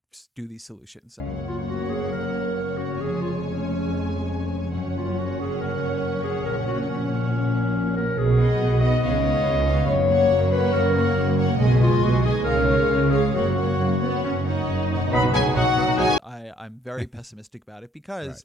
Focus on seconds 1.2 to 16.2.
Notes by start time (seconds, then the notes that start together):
Already playing: C#4
1.25 F#1 F#2 A#3 C#5 F#5
1.48 A#3 F4
1.68 F#4
1.90 C#4 G#4
2.12 C#3 A#4
2.34 A#3
2.56 F#4
2.77 C#4 F#4
2.99 F1 F2 G#3 G#4 G#5
3.21 G#3 F4
3.42 C#4 G#4
3.65 C#4
3.87 F2
4.08 G#3
4.31 G#4
4.52 C#4
4.73 F#1 F#2 C#4 C#5 F#5
4.96 A#3 F4
5.17 F#4
5.39 C#4 G#4
5.60 C#3 A#4
5.81 A#3
6.02 F#4
6.24 C#4 G#4
6.45 A#1 A#2 A#4
6.67 A#3 F#4
6.88 C#4 F#4
7.10 C#4
7.31 A#2
7.53 A#3
7.75 F#4
7.95 C#4 A#4
8.16 B1 B2 G#4
8.37 G#3 B3 D#5 F#5
8.60 B1 B2 F#4
8.81 B3 D#4 D#5 F#5
9.02 C#2 C#3 B3 C#5 F5
9.23 B3 C#5 F5
9.46 C#2 C#3 F4
9.66 B3 C#4 C#5 F5
9.87 F#1 F#2 C#5
10.09 A#3 C#5 F#5
10.32 F#1 F#2 F#4
10.52 A#3 C#4 B4 C#5 F#5
10.74 F#1 F#2 C#3 A#4
10.95 A#3 C#5 F#5
11.16 F#1 F#2 F#4
11.38 A#3 C#4 C#5 F#5
11.57 B1 B2 G#3 D#5 G#5
11.80 G#3 F4 D#5 G#5
12.01 B1 B2 F#4 G#4
12.22 G#3 D#4 G#4 D#5 G#5
12.45 C#2 C#3 G#3 A#4 C#5 F5
12.66 G#3 C#4 C#5 F5
12.88 C#2 C#3 G#4
13.10 G#3 F4 G#4 C#5 F5
13.33 F#1 F#2 A#3 F#4 C#5 F#5
13.55 A#3 C#5 F#5
13.78 F#1 F#2 A#3
14.00 B3 C#4 C#5 F#5
14.23 F#1 F#2 C#3 C#4
14.45 A#3 D#4 C#5 F#5
14.67 F#1 F#2 F#4
14.91 B2 C#4 C#5 F#5
14.99 B3 D#4
15.08 D#4 F#4
15.12 B1 B2 F#3 D#4 F#4 B4 B5 D#6
15.23 B2 D#4
15.33 B1 B2 F#3 B3 G#4 G#5 D#6
15.45 B2 D#4
15.54 B1 B2 F#3 D#4 F#4 F#5 D#6
15.77 B1 B2 F#3 B3 D#6
15.87 B2 D#4
15.97 B1 B2 F#3 D#4 F#4 G#4 G#5 D#6
16.09 B2 B3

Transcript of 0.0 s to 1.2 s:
do these solutions.